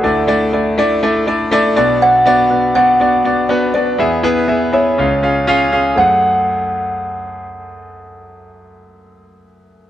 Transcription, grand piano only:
<<
  \new Staff \with { instrumentName = "Grand piano" } { \time 4/4 \key fis \minor \tempo 4 = 121 <a d' e' d''>8 <a d' e' d''>8 <a d' e' d''>8 <a d' e' d''>8 <a d' e' d''>8 <a d' e' d''>8 <a d' e' d''>8 <b d' fis' d''>8~ | <b d' fis' d''>8 <b d' fis' d''>8 <b d' fis' b'>8 <b d' fis' d''>8 <b d' fis' d''>8 <b d' fis' d''>8 <b d' fis' b'>8 <b d' fis' d''>8 | <b e' gis' e''>8 <b e' gis' b'>8 <b e' gis' e''>8 <b e' gis' e''>8 <cis' eis' gis' eis''>8 <cis' eis' gis' eis''>8 <cis' eis' gis' eis''>8 <cis' eis' gis' eis''>8 | <a gis' fis''>1~ |
<a gis' fis''>1 | }
  \new Staff \with { instrumentName = "Grand piano" } { \clef bass \time 4/4 \key fis \minor <d, d>2.~ <d, d>8 <b,, b,>8~ | <b,, b,>2.~ <b,, b,>8 r8 | <e, e>2 <cis, cis>2 | fis,1~ |
fis,1 | }
>>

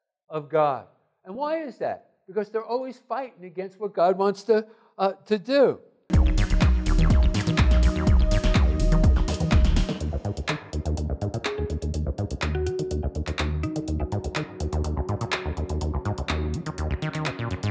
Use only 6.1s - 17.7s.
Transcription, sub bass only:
\new Staff \with { instrumentName = "Sub bass" } { \clef bass \time 4/4 \key ees \minor \tempo 4 = 124 ees,,8 r16 ees,,16 r8 ees,,8 r16 ees,,16 r8 bes,,8 r8 | ees,,8 r16 ees,,16 r8 ees,,8 r16 ees,,16 r8 ees,,8 r8 | r1 | r1 |
r1 | r1 | }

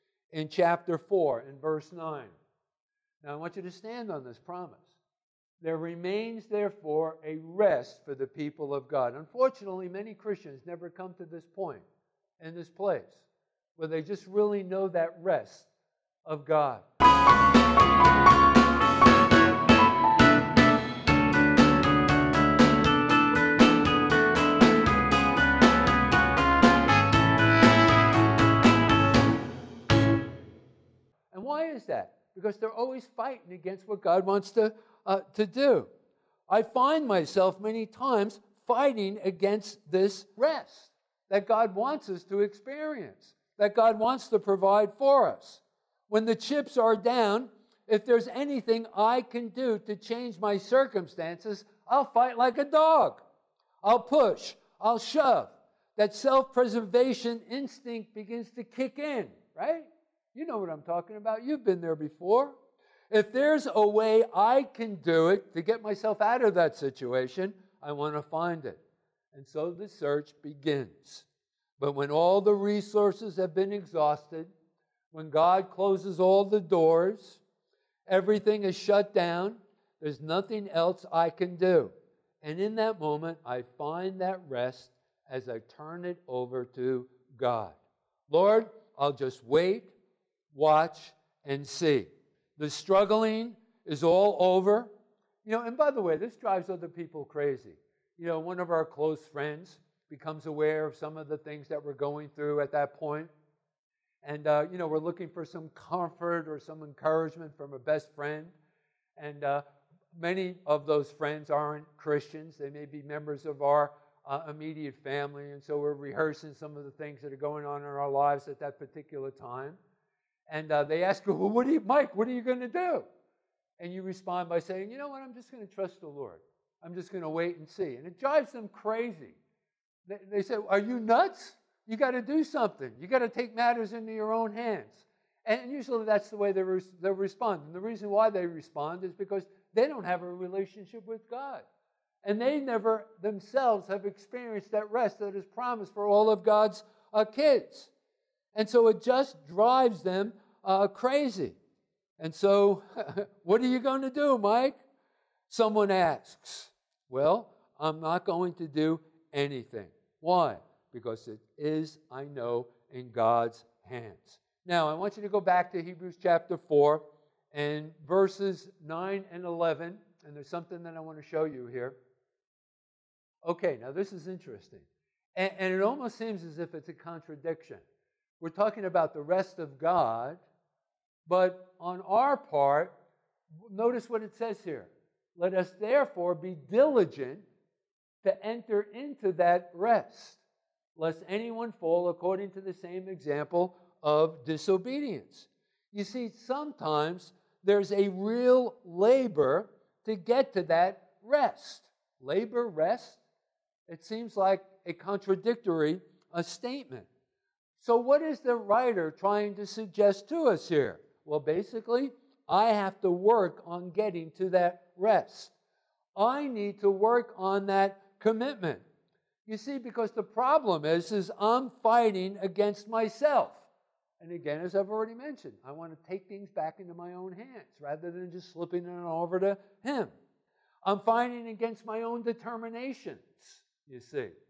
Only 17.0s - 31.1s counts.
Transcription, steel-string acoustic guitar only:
\new Staff \with { instrumentName = "Steel-string acoustic guitar" } { \time 4/4 \key a \major \tempo 4 = 119 <cis eis gis cis' eis' b'>8 <gis eis' b'>8 <gis cis' eis' b'>8 <gis cis' eis' b'>8 <cis eis gis cis' eis' b'>8 <gis cis' eis' b'>8 <gis cis' eis' b'>8 <gis cis' eis' b'>8 | <fis a e' fis' cis''>8 <e' fis' cis''>8 r16 <a e' fis' cis''>8 r8 <e a d' a' b'>8 r16 <a d' a' b'>8 r8 | <d fis a d' fis' cis''>8 <a d' fis' cis''>8 <d fis a d' fis' cis''>8 <a d' fis' cis''>8 <a d' fis' cis''>8 <a d' fis' cis''>8 <d fis a d' fis' cis''>8 <d' a' b'>8 | <e a d' a' b'>8 <d' a' b'>8 <e a d' a' b'>8 <d' a' b'>8 <a d' a' b'>8 <d' a' b'>8 <e a d' a' b'>8 <gis cis' eis' b'>8 |
<cis eis gis cis' eis' b'>8 <gis cis' eis' b'>8 <cis eis gis cis' eis' b'>8 <gis cis' eis' b'>8 <gis cis' eis' b'>8 <gis cis' eis' b'>8 <cis eis gis cis' eis' b'>8 <gis cis' eis' b'>8 | <a, e gis cis' e'>8 <gis cis' e'>8 <a, e gis cis' e'>8 <gis cis' e'>8 <e gis cis' e'>8 <gis cis' e'>8 <a, e gis cis' e'>8 <gis cis' e'>8 | <a, e gis cis' e'>8 r4 <a, e gis cis' e'>8 r2 | }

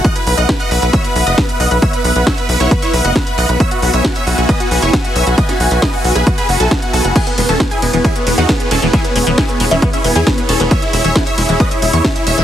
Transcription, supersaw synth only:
\new Staff \with { instrumentName = "Supersaw synth" } { \time 4/4 \key b \mixolydian \tempo 4 = 135 <dis'' fis''>16 b'16 b'16 <dis'' fis''>16 b'16 <dis'' fis''>16 b'16 b'16 <cis'' e''>16 b'16 b'16 <b' dis''>16 b'16 b'16 <dis'' fis''>16 b'16 | <cis'' e''>16 b'16 b'16 b'16 <cis'' e''>16 b'16 b'16 <e' cis''>16 b'16 <e' cis''>16 b'16 <dis'' fis''>16 b'16 b'16 <dis'' fis''>16 b'16 | <cis'' e''>16 fis'16 fis'16 <cis'' e''>16 fis'16 <cis'' e''>16 fis'16 fis'16 <b' dis''>16 fis'16 fis'16 <e' cis''>16 fis'16 fis'16 <cis'' e''>16 fis'16 | <b' dis''>16 fis'16 fis'16 fis'16 <b' dis''>16 fis'16 fis'16 <gis' b'>16 fis'16 <gis' b'>16 fis'16 <fis' a'>16 fis'16 fis'16 <fis' a'>16 fis'16 |
<e' gis'>16 b16 b16 <cis' a'>16 b16 <e' gis'>16 b16 b16 <e' gis'>16 b16 b16 <dis' fis'>16 b16 b16 <cis' a'>16 b16 | <e' gis'>16 b16 b16 b16 <e' gis'>16 b16 b16 <cis' e'>16 b16 <cis' e'>16 b16 <e' gis'>16 b16 b16 <cis' a'>16 b16 | <cis'' e''>16 e'16 e'16 <cis'' e''>16 e'16 <cis'' e''>16 e'16 e'16 <b' dis''>16 e'16 e'16 <e' cis''>16 r16 e'16 <cis'' e''>16 e'16 | }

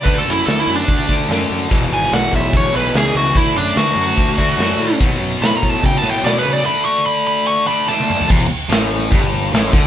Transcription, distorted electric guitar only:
\new Staff \with { instrumentName = "Distorted electric guitar" } { \clef bass \time 4/4 \key d \lydian \tempo 4 = 146 <d a d'>2~ <d a d'>8 <d a d'>8 <d a d'>4 | <e, b, e>2~ <e, b, e>8 <e, b, e>8 <e, b, e>4 | <d a d'>2~ <d a d'>8 <d a d'>8 <d a d'>4 | <b, fis b>2~ <b, fis b>8 <b, fis b>8 <b, fis b>4 |
<d a d'>2~ <d a d'>8 <d a d'>8 <d a d'>4 | e,8 r8 a,4 g,4 a,8 d8 | }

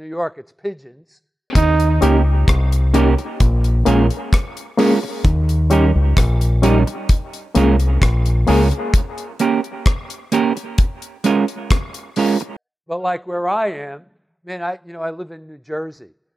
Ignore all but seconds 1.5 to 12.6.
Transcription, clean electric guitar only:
\new Staff \with { instrumentName = "Clean electric guitar" } { \time 4/4 \key bes \dorian \tempo 4 = 65 r8 <bes des' g' bes'>8 r8 <bes des' g' bes'>8 r8 <aes des' f' bes'>8 r8 <aes des' f' bes'>8 | r8 <g des' ees' bes'>8 r8 <g des' ees' bes'>8 r8 <aes des' f' bes'>8 r8 <aes des' f' bes'>8 | r8 <bes des' g' bes'>8 r8 <bes des' g' bes'>8 r8 <aes des' f' bes'>8 r8 <aes des' f' bes'>8 | }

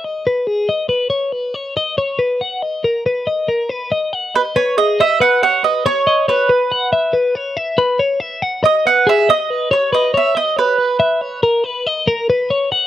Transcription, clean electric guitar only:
\new Staff \with { instrumentName = "Clean electric guitar" } { \time 5/4 \key e \lydian \tempo 4 = 140 dis''8 b'8 gis'8 dis''8 b'8 cis''8 b'8 cis''8 dis''8 cis''8 | b'8 fis''8 dis''8 ais'8 b'8 dis''8 ais'8 b'8 dis''8 fis''8 | dis''8 b'8 gis'8 dis''8 b'8 cis''8 b'8 cis''8 dis''8 cis''8 | b'8 fis''8 e''8 b'8 cis''8 e''8 b'8 cis''8 e''8 fis''8 |
dis''8 b'8 gis'8 dis''8 b'8 cis''8 b'8 cis''8 dis''8 cis''8 | b'8 e''8 cis''8 ais'8 b'8 dis''8 ais'8 b'8 cis''8 fis''8 | }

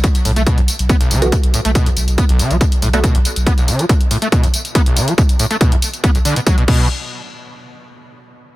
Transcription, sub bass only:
\new Staff \with { instrumentName = "Sub bass" } { \clef bass \time 4/4 \key b \minor \tempo 4 = 140 r8 b,,16 b,,16 r16 b,,16 r16 b,,16 r8 b,,16 b,,16 r16 b,,16 r16 b,,16 | r8 b,,16 b,,16 r16 b,,16 r16 b,,16 r8 b,,16 b,,16 r16 b,,16 r16 b,,16 | r1 | r1 |
r1 | }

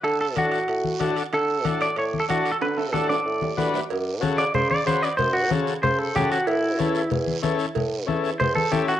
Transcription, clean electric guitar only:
\new Staff \with { instrumentName = "Clean electric guitar" } { \time 4/4 \key d \major \tempo 4 = 186 a'8 a'8 fis'2~ fis'8 r8 | a'4. d''8 \tuplet 3/2 { cis''8. r16 a'8 fis'4 a'8 } | b'8 a'8 a'8 d''2 r8 | r4. d''8 c''8 d''8 c''8 d''8 |
c''8 fis'8 r4 c''8 a'8 g'8 fis'8 | e'2 r2 | r2 c''8 a'8 g'8 fis'8 | }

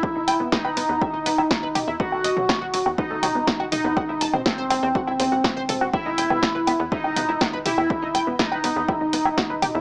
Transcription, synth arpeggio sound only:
\new Staff \with { instrumentName = "Synth arpeggio sound" } { \time 4/4 \key e \minor \tempo 4 = 122 <e' e''>16 <dis' dis''>16 <g'' g'''>16 <b b'>16 <b b'>16 <b' b''>16 <b b'>16 <b b'>16 <e' e''>16 <dis' dis''>16 <b b'>16 <e' e''>16 <fis' fis''>16 <b' b''>16 <g' g''>16 <e' e''>16 | <b b'>16 <a a'>16 <dis'' dis'''>16 <fis fis'>16 <fis fis'>16 <fis' fis''>16 <fis fis'>16 <fis fis'>16 <b b'>16 <a a'>16 <fis fis'>16 <b b'>16 <b b'>16 <fis' fis''>16 <dis' dis''>16 <b b'>16 | <fis' fis''>16 <e' e''>16 <a'' a'''>16 <c' c''>16 <c' c''>16 <c'' c'''>16 <c' c''>16 <c' c''>16 <fis' fis''>16 <e' e''>16 <c' c''>16 <fis' fis''>16 <fis' fis''>16 <c'' c'''>16 <a' a''>16 <fis' fis''>16 | <e' e''>16 <dis' dis''>16 <g'' g'''>16 <b b'>16 <e' e''>16 <b' b''>16 <b b'>16 <b b'>16 <e' e''>16 <dis' dis''>16 <b b'>16 <e' e''>16 <fis' fis''>16 <b' b''>16 <g' g''>16 <e' e''>16 |
<e' e''>16 <dis' dis''>16 <g'' g'''>16 <b b'>16 <e' e''>16 <b' b''>16 <b b'>16 <b b'>16 <e' e''>16 <dis' dis''>16 <b b'>16 <e' e''>16 <fis' fis''>16 <b' b''>16 <g' g''>16 <e' e''>16 | }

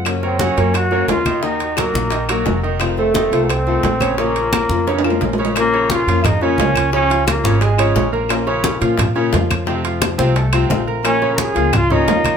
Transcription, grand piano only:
\new Staff \with { instrumentName = "Grand piano" } { \time 4/4 \key bes \minor \tempo 4 = 175 ges''8 <bes bes' des''>8 <ges ges' ges''>8 <bes bes' des''>4 <bes bes' des''>4 <ees ees' ees''>8 | <ees ees' ees''>4 <ges ges' bes'>4 <ees ees' ees''>8 <ges ges' bes'>4 <ees ees' ees''>8~ | <ees ees' ees''>8 <a a' c''>8 <ees ees' ees''>8 <a a' c''>4 <a a' c''>4 <des des' des''>8 | <des des' des''>4 <f f' bes'>4 <des des' des''>8 <f f' bes'>4 <des des' des''>8 |
r8 <des des' des''>4 <f f' f''>4 <des des' des''>8 <f f' f''>4 | <des des' des''>8 <f f' f''>4 <des des' des''>8 <aes aes' aes''>8 <des des' des''>4 <bes bes' bes''>8~ | <bes bes' bes''>8 <des des' des''>4 <f f' f''>4 <des des' des''>8 <f f' f''>4 | <c c' c''>8 <f f' f''>4 <c c' c''>8 <a a' a''>8 <c c' c''>4 <bes' bes''>8~ |
<bes' bes''>8 <des des' des''>4 <f f' f''>4 <des des' des''>8 <f f' f''>4 | }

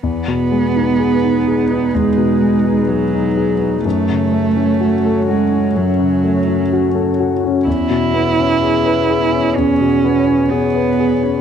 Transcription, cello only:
\new Staff \with { instrumentName = "Cello" } { \time 4/4 \key e \major \tempo 4 = 63 b2 gis4 fis4 | a4. gis8 fis4. r8 | e'2 cis'4 b4 | }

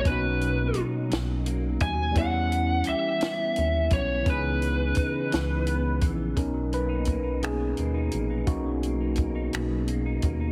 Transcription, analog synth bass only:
\new Staff \with { instrumentName = "Analog synth bass" } { \clef bass \time 6/8 \key b \major \tempo 4. = 57 b,,4 b,,8 b,,4 dis,8 | e,4 dis,8 r8 dis,8 b,,8 | cis,4 cis,8 cis,4 ais,,8 | b,,2 dis,8 ais,,8 |
b,,4. b,,4 dis,8 | }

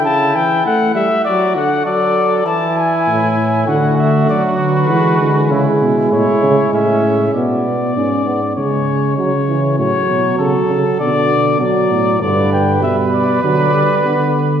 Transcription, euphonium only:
\new Staff \with { instrumentName = "Euphonium" } { \clef bass \time 4/4 \key d \major \tempo 4 = 99 cis8 e8 a8 g8 fis8 d8 fis4 | e4. r8 a4 fis4 | gis1 | b4 cis'8 b8 gis4 fis8 e8 |
fis2 d4 fis4 | \key g \lydian d4 g4 fis8 g8 b8 r8 | }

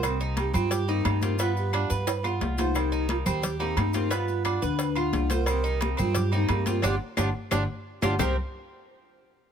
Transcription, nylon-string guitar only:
\new Staff \with { instrumentName = "Nylon-string guitar" } { \time 4/4 \key c \minor \tempo 4 = 176 <c ees bes c' g'>4 <ees bes c' g'>4 r8 <ees bes c' g'>8 <ees bes c' g'>8 <ees bes c' g'>8 | <g b f'>4 <g b f'>4 r8 <b f'>8 <g b f'>8 <b f'>8 | <c ees bes c' g'>4 <ees bes c' g'>4 r8 <ees bes c' g'>8 <ees bes c' g'>8 <ees bes c' g'>8 | <g b f'>4 <g b f'>4 r8 <b f'>8 <g b f'>8 <b f'>8 |
<c ees bes c' g'>4 <ees bes c' g'>4 r8 <ees bes c' g'>8 <ees bes c' g'>8 <ees bes c' g'>8 | <g b d'>8 r8 <g b d'>8 r8 <g b d'>8 r4 <g b d'>8 | <c ees bes c' g'>8 r2. r8 | }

